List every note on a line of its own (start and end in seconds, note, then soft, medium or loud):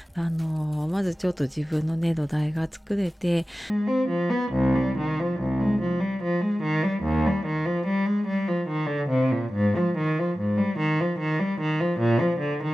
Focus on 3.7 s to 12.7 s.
3.70 3.84 G#3 medium
3.87 4.08 C4 soft
4.08 4.29 F3 medium
4.30 4.52 B3 medium
4.52 4.74 C2 medium
4.75 4.96 G3 medium
4.98 5.18 D#3 medium
5.20 5.39 F3 medium
5.40 5.59 C2 medium
5.60 5.80 G#3 medium
5.81 6.00 F3 medium
6.00 6.20 G3 soft
6.23 6.41 F3 medium
6.41 6.61 G#3 medium
6.62 6.82 D#3 medium
6.83 7.03 G3 medium
7.03 7.23 D#2 medium
7.26 7.45 G3 medium
7.46 7.65 D#3 medium
7.66 7.86 F3 medium
7.86 8.05 G3 medium
8.06 8.26 G#3 medium
8.27 8.46 G3 medium
8.48 8.67 F3 medium
8.68 8.87 D#3 medium
8.87 9.08 D3 medium
9.09 9.29 C3 medium
9.31 9.53 A#2 medium
9.52 9.74 G#2 medium
9.76 9.96 F3 medium
9.97 10.17 D#3 medium
10.19 10.38 F3 medium
10.39 10.58 G#2 medium
10.58 10.78 G3 medium
10.78 10.98 D#3 medium
11.01 11.20 F3 medium
11.19 11.38 D#3 medium
11.39 11.59 G3 medium
11.60 11.79 D#3 medium
11.81 12.00 F3 medium
11.99 12.19 A#2 medium
12.20 12.40 F3 medium
12.39 12.60 D3 medium
12.64 12.74 D#3 medium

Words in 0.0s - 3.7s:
あのー、まずちょっと自分のね土台が作れて、